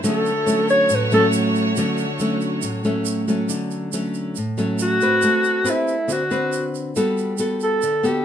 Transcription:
0.04 nylon-string guitar D3 F#3 A3 C#4, violin section A3 F#4 C#5, shaker
0.08 alto saxophone A4
0.26 shaker
0.46 nylon-string guitar F#3 A3 C#4, shaker
0.69 alto saxophone C#5, shaker
0.89 nylon-string guitar A2, shaker
0.95 alto saxophone B4
1.11 nylon-string guitar F#3 A3 C#4, alto saxophone A4, shaker
1.33 shaker
1.56 shaker
1.76 nylon-string guitar D3 F#3 A3 C#4, shaker
1.98 shaker
2.19 nylon-string guitar F#3 A3 C#4, shaker
2.41 shaker
2.62 nylon-string guitar A2, shaker
2.84 nylon-string guitar F#3 A3 C#4, shaker
3.05 shaker
3.28 nylon-string guitar F#3 A3 C#4, shaker
3.49 nylon-string guitar D3, shaker
3.71 shaker
3.93 nylon-string guitar F#3 A3 C#4, shaker
4.14 shaker
4.36 nylon-string guitar A2, shaker
4.58 nylon-string guitar F#3 A3 C#4, shaker
4.79 alto saxophone F#4, shaker
5.01 nylon-string guitar C4 B4, shaker
5.22 nylon-string guitar A3, shaker
5.44 shaker
5.64 nylon-string guitar C4 G4 B4, shaker
5.70 alto saxophone E4
5.88 shaker
6.08 nylon-string guitar D3 C4 F#4 B4, shaker
6.12 alto saxophone F#4
6.31 nylon-string guitar C4 F#4 B4, shaker
6.53 shaker
6.75 shaker
6.96 nylon-string guitar G3 B3 F#4 A4, shaker
7.18 shaker
7.38 nylon-string guitar B3 F#4 A4, shaker
7.60 alto saxophone A4, shaker
7.82 nylon-string guitar D3, shaker
8.03 nylon-string guitar B3 F#4 A4, alto saxophone G4, shaker

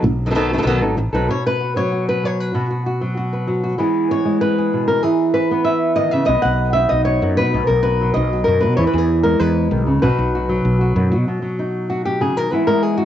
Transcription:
0.02 fretless electric bass B1, muted nylon-string guitar stroke
0.26 nylon-string guitar D#3 F#3 B3 D#4 A4
0.30 nylon-string guitar D#3 F#3 B3 D#4 A4
0.35 nylon-string guitar B2 D#3 F#3 B3 D#4 A4
0.53 nylon-string guitar D#3 F#3 B3 D#4 A4
0.57 nylon-string guitar D#3 F#3 B3 D#4 A4
0.62 fretless electric bass B1, nylon-string guitar D#3 F#3 B3 D#4 A4
0.66 nylon-string guitar B2 D#3 F#3 B3 D#4 A4
0.81 fretless electric bass G#1, nylon-string guitar F#3 B3 D#4 A4
0.97 fretless electric bass A1, muted nylon-string guitar stroke
1.12 fretless electric bass B1, nylon-string guitar F#3 B3 D#4 A4 B4
1.28 nylon-string guitar B2 C#5
1.47 nylon-string guitar B4
1.61 nylon-string guitar F#4
1.76 nylon-string guitar F#3 C#5
1.92 nylon-string guitar F#4
2.09 nylon-string guitar B4
2.24 nylon-string guitar F#3 C#5
2.40 nylon-string guitar B4
2.54 nylon-string guitar B2 F#4
2.71 nylon-string guitar F#4
2.86 nylon-string guitar F#4
3.01 nylon-string guitar F#3
3.17 nylon-string guitar F#4
3.33 nylon-string guitar B4
3.47 nylon-string guitar F#3
3.64 nylon-string guitar F#4
3.78 nylon-string guitar E3 G#3 B3 G#4
4.11 nylon-string guitar C#5
4.25 nylon-string guitar G#3
4.41 nylon-string guitar B4
4.58 nylon-string guitar G#4
4.73 nylon-string guitar B2
4.88 nylon-string guitar A#4
5.03 nylon-string guitar E3 G#4
5.34 nylon-string guitar B4
5.51 nylon-string guitar B3
5.64 nylon-string guitar E5
5.96 nylon-string guitar D#3 D#5
6.11 nylon-string guitar C#3 E5
6.26 fretless electric bass B1, nylon-string guitar B3 D#5
6.42 fretless electric bass B1, nylon-string guitar F#5
6.73 nylon-string guitar D#4 E5
6.89 fretless electric bass B1, nylon-string guitar D#5
7.05 nylon-string guitar C#5
7.22 fretless electric bass F#2, nylon-string guitar F#3
7.37 fretless electric bass B2, nylon-string guitar B4
7.54 fretless electric bass B1, nylon-string guitar B2 D#4
7.67 fretless electric bass B1, nylon-string guitar A#4
7.83 nylon-string guitar B4
8.01 nylon-string guitar F#3
8.14 fretless electric bass B1, nylon-string guitar D#5
8.33 nylon-string guitar F#4
8.44 fretless electric bass F#2, nylon-string guitar F#3 A#4
8.60 fretless electric bass B2, nylon-string guitar B4
8.77 fretless electric bass E2, nylon-string guitar E3 C#5
8.87 nylon-string guitar B4
8.93 fretless electric bass E2, nylon-string guitar G#4
8.98 nylon-string guitar G#4
9.23 nylon-string guitar G#3 A#4
9.40 fretless electric bass E2, nylon-string guitar B4
9.71 fretless electric bass B1, nylon-string guitar D#3
9.86 fretless electric bass C#2, nylon-string guitar C#3
10.02 fretless electric bass B1, nylon-string guitar B2 F#3 D#4 F#4 B4
10.19 fretless electric bass B1
10.35 nylon-string guitar F#4
10.49 nylon-string guitar F#3
10.65 fretless electric bass B1
10.81 nylon-string guitar F#4
10.96 fretless electric bass F#2, nylon-string guitar B2
11.12 fretless electric bass B2, nylon-string guitar F#4
11.28 nylon-string guitar B2
11.42 nylon-string guitar F#3
11.59 nylon-string guitar D#4
11.90 nylon-string guitar F#4
12.05 nylon-string guitar G4
12.20 nylon-string guitar C#3 G#4
12.36 nylon-string guitar D#3 A#4
12.52 nylon-string guitar E3 G#3 B3 E4 B4
12.67 nylon-string guitar G#3 A#4
12.83 nylon-string guitar G#4
12.98 nylon-string guitar F#4

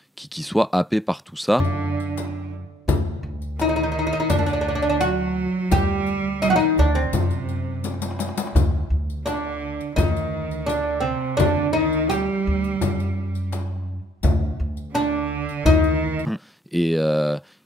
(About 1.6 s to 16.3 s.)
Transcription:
Already playing: upright bass F#2, cello D3, oud D4
1.65 riq
1.82 darbuka ka
2.00 riq
2.17 riq, darbuka tek, frame drum
2.53 darbuka ka
2.88 upright bass D2, riq, darbuka dum, frame drum
3.23 upright bass D2, darbuka ka
3.42 riq
3.59 cello D#3, oud D#4, riq, darbuka tek, frame drum
3.69 oud D#4
3.76 oud D#4, darbuka ka
3.83 oud D#4
3.92 oud D#4
3.99 oud D#4
4.07 oud D#4
4.12 oud D#4, riq
4.20 oud D#4
4.30 upright bass D2, cello D#3, oud D4, riq, darbuka dum, frame drum
4.39 oud D4
4.43 cello D3, oud D4
4.48 riq
4.53 oud D4
4.61 oud D4
4.66 oud D4, darbuka ka
4.75 oud D4
4.82 oud D4
4.90 oud D4
5.01 cello F#3, oud F#4, riq, darbuka tek, frame drum
5.37 darbuka ka
5.71 upright bass D2, cello G3, oud G4, riq, frame drum, darbuka dum
6.07 riq
6.26 darbuka ka
6.42 cello D#3, oud D#4, riq, darbuka tek, frame drum
6.50 oud F#4
6.56 oud D#4, riq
6.62 darbuka ka
6.78 upright bass D2, oud D4, riq
6.95 cello C3, oud C4, riq, darbuka ka
7.13 upright bass F#2, riq, frame drum, darbuka dum
7.31 riq
7.49 riq, darbuka ka
7.68 darbuka ka
7.84 riq, darbuka tek, frame drum
7.94 darbuka ka
8.02 riq, darbuka tek
8.11 darbuka ka
8.19 riq, darbuka tek
8.29 darbuka ka
8.37 riq, darbuka tek
8.47 darbuka ka
8.55 upright bass D2, riq, darbuka dum, frame drum
8.90 upright bass D2, darbuka ka
9.10 riq
9.26 cello D3, oud D4, riq, darbuka tek, frame drum
9.45 darbuka ka
9.81 riq
9.96 upright bass D2, cello D#3, oud D#4, riq, frame drum, darbuka dum
10.17 riq
10.34 darbuka ka
10.51 riq
10.66 cello D3, oud D4, riq, darbuka tek, frame drum
11.00 cello C3, oud C4, darbuka ka
11.37 upright bass D2, cello D3, oud D4, riq, darbuka dum, frame drum
11.73 cello D#3, oud D#4, darbuka ka
11.93 riq
12.09 cello G3, oud G4, riq, darbuka tek, frame drum
12.28 darbuka ka
12.47 upright bass D2
12.64 riq
12.81 upright bass F#2, riq, darbuka dum, frame drum
13.00 riq
13.18 darbuka ka
13.35 riq
13.52 riq, darbuka tek, frame drum
13.88 darbuka ka
14.23 upright bass D2, riq, darbuka dum, frame drum
14.60 upright bass D2, darbuka ka
14.77 riq
14.93 cello D3, oud D4, riq, darbuka tek, frame drum
15.12 darbuka ka
15.49 riq
15.64 upright bass D2, cello D#3, oud D#4, riq, darbuka dum, frame drum
15.84 riq
16.02 darbuka ka
16.19 riq

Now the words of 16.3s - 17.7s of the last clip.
Mm. et